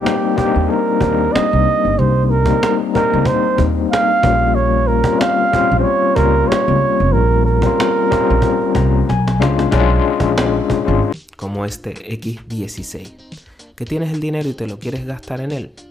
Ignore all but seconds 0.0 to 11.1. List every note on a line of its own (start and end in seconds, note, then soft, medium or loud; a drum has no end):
0.00 0.35 G3 medium
0.00 0.36 A#3 medium
0.00 0.37 C4 medium
0.00 0.45 D#4 medium
0.00 0.37 G4 medium
0.06 cajon slap loud
0.24 cajon slap soft
0.35 0.92 G3 medium
0.35 0.92 A#3 medium
0.35 0.93 C4 medium
0.35 0.45 D4 medium
0.35 0.71 G4 medium
0.35 muted upright bass stroke soft
0.35 cajon bass medium
0.45 0.96 D#4 medium
0.55 0.67 D#2 medium
0.55 cajon slap soft
0.70 1.34 A#4 medium
0.70 cajon slap soft
0.88 cajon slap soft
1.01 1.27 D#2 medium
1.01 2.11 G3 medium
1.01 2.12 A#3 medium
1.01 2.12 C4 medium
1.01 1.09 D4 medium
1.01 cajon bass medium
1.10 2.16 D#4 medium
1.21 cajon slap soft
1.33 2.00 D#5 loud
1.33 muted upright bass stroke soft
1.33 cajon slap loud
1.53 1.64 C2 medium
1.53 cajon slap soft
1.85 1.96 G1 medium
1.85 cajon slap soft
1.99 2.49 C2 medium
1.99 2.26 C5 medium
1.99 cajon slap soft
2.16 cajon slap soft
2.26 2.77 A#4 medium
2.26 2.31 C5 medium
2.31 cajon slap soft
2.46 2.88 G3 medium
2.46 2.88 A#3 medium
2.46 2.89 C4 medium
2.46 cajon bass medium
2.51 2.89 D#4 medium
2.63 cajon slap loud
2.81 cajon slap soft
2.94 4.05 G3 medium
2.94 4.05 A#3 medium
2.94 4.06 C4 medium
2.94 4.07 D#4 medium
2.94 3.28 A#4 medium
2.94 muted upright bass stroke soft
2.94 cajon bass medium
3.12 3.25 C#2 medium
3.12 cajon slap soft
3.25 3.65 C5 medium
3.25 cajon bass loud
3.45 cajon slap soft
3.58 3.85 D#2 medium
3.58 cajon bass medium
3.78 cajon slap soft
3.91 4.56 F5 loud
3.91 cajon slap loud
4.10 cajon slap soft
4.23 5.00 A#1 medium
4.23 4.92 G3 medium
4.23 4.93 A#3 medium
4.23 4.93 C#4 medium
4.23 4.94 F4 medium
4.23 cajon bass loud
4.42 cajon slap soft
4.55 4.89 C#5 medium
4.55 cajon slap soft
4.74 cajon slap soft
4.88 5.21 A#4 medium
4.88 cajon slap soft
5.04 5.46 G3 medium
5.04 5.46 C4 medium
5.04 5.47 C#4 medium
5.04 5.47 F4 medium
5.04 cajon bass medium
5.20 5.78 F5 medium
5.20 cajon slap loud
5.39 cajon slap soft
5.52 6.08 G3 medium
5.52 6.08 C4 medium
5.52 6.09 C#4 medium
5.52 6.09 F4 medium
5.52 muted upright bass stroke soft
5.52 cajon bass medium
5.70 5.83 A#1 medium
5.70 cajon slap soft
5.79 5.84 C5 medium
5.79 6.17 C#5 loud
5.85 cajon slap soft
6.03 cajon slap soft
6.16 6.43 C#2 medium
6.16 7.27 G3 medium
6.16 7.27 A#3 medium
6.16 7.28 C#4 medium
6.16 7.28 F4 medium
6.16 6.49 A#4 medium
6.16 cajon bass medium
6.48 7.14 C#5 medium
6.48 muted upright bass stroke soft
6.52 cajon slap loud
6.68 6.79 C#2 medium
6.68 cajon slap soft
7.00 7.16 F1 medium
7.00 cajon slap soft
7.12 7.66 A#1 loud
7.12 7.45 A#4 medium
7.12 cajon slap soft
7.32 cajon slap soft
7.45 9.35 A#4 medium
7.45 cajon slap soft
7.62 8.04 G3 medium
7.62 8.05 C4 medium
7.62 8.05 C#4 medium
7.62 cajon bass medium
7.66 8.05 F4 medium
7.80 cajon slap loud
7.98 cajon slap soft
8.10 9.07 G3 medium
8.10 9.08 C4 medium
8.10 9.08 C#4 medium
8.10 9.09 F4 medium
8.10 muted upright bass stroke soft
8.10 cajon bass medium
8.10 cajon slap soft
8.29 8.41 A#1 medium
8.29 cajon slap soft
8.42 cajon bass medium
8.62 cajon slap soft
8.75 9.01 C2 medium
8.75 9.06 A#5 medium
8.75 cajon bass medium
8.95 cajon slap soft
9.09 9.42 B1 medium
9.09 9.39 G#5 medium
9.09 cajon slap soft
9.09 cajon slap medium
9.28 cajon slap medium
9.40 9.67 C#2 medium
9.40 9.68 G#3 medium
9.40 9.68 C#4 medium
9.40 9.69 D4 medium
9.40 9.69 F4 medium
9.40 9.71 F5 medium
9.40 cajon slap medium
9.59 cajon slap medium
9.71 9.98 B1 loud
9.71 10.67 G#3 loud
9.71 10.68 C#4 loud
9.71 10.68 D4 loud
9.71 9.80 E4 medium
9.71 cajon bass loud
9.81 10.72 F4 loud
9.90 cajon slap soft
10.05 cajon slap soft
10.20 10.58 A#1 medium
10.20 cajon bass medium
10.38 cajon slap loud
10.38 cajon slap medium
10.56 cajon slap soft
10.70 muted upright bass stroke soft
10.70 cajon bass medium
10.85 10.99 G#1 medium
10.85 11.13 G#3 medium
10.85 11.13 C#4 medium
10.85 11.13 D4 medium
10.85 11.13 F4 medium
10.85 cajon slap soft
11.02 cajon slap soft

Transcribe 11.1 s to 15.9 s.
como este X16. Que tienes el dinero y te lo quieres gastar en él,